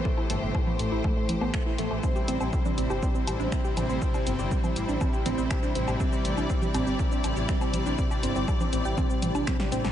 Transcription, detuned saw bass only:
\new Staff \with { instrumentName = "Detuned saw bass" } { \clef bass \time 4/4 \key c \major \tempo 4 = 121 r8 g,,16 g,,16 r8 a,,16 a,,16 r8 a,,16 a,,16 r8 a,,16 a,,16 | r8 a,,16 a,,16 r8 a,,16 g,,16 r8 a,,16 a,,16 r8 a,,16 a,,16 | r8 g,,16 g,,16 r8 a,,16 a,,16 r8 a,,16 a,,16 r8 a,,16 a,,16 | r8 a,,16 a,,16 r8 a,,16 g,,16 r8 a,,16 a,,16 r8 a,,16 a,,16 |
r8 g,,16 g,,16 r8 a,,16 a,,16 r8 a,,16 a,,16 r8 a,,16 a,,16 | }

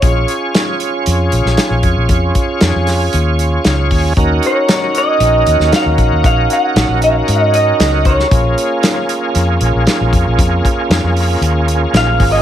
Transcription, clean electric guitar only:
\new Staff \with { instrumentName = "Clean electric guitar" } { \time 4/4 \key bes \minor \tempo 4 = 116 des''4. r2 r8 | r1 | r8 des''4 ees''4. f''4 | f''8 ges''4 f''4 ees''4 des''8~ |
des''4. r2 r8 | r2. \tuplet 3/2 { f''4 ees''8 } | }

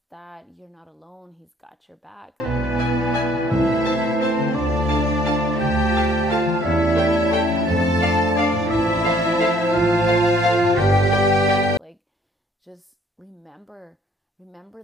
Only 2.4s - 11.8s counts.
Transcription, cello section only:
\new Staff \with { instrumentName = "Cello section" } { \time 3/4 \key d \dorian \tempo 4 = 171 b2. | e'2 c'4 | d'2. | g'2 f'4 |
e'2. | a'2 d'4 | \key f \lydian e'2. | f'2. |
g'2. | }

